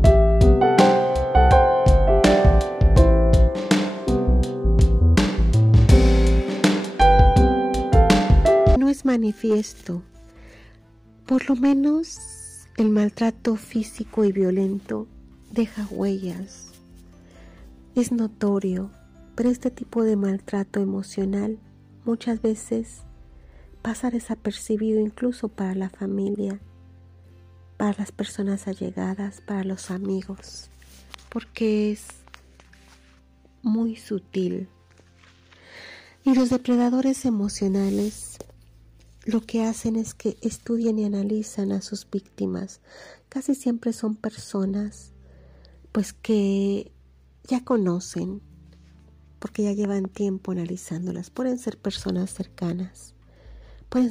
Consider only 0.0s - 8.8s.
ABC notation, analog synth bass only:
X:1
M:4/4
L:1/16
Q:"Swing 16ths" 1/4=82
K:Am
V:1 name="Analog synth bass" clef=bass
A,,,3 z3 C,, C,, z2 G,,,2 A,,, A,,, z ^G,,, | A,,,3 z3 B,,, B,,, z A,,, A,,, E,, A,,, A,,, A,,2 | A,,,3 z3 G,,,2 z2 A,,, A,,, G,,, G,,, z ^D,,, |]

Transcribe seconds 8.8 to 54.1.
no es manifiesto. Por lo menos el maltrato físico y violento deja huellas. Es notorio, pero este tipo de maltrato emocional muchas veces pasa desapercibido incluso para la familia, para las personas allegadas, para los amigos, porque es muy sutil. Y los depredadores emocionales lo que hacen es que estudian y analizan a sus víctimas. Casi siempre son personas pues que ya conocen, porque ya llevan tiempo analizándolas. Pueden ser personas cercanas, pueden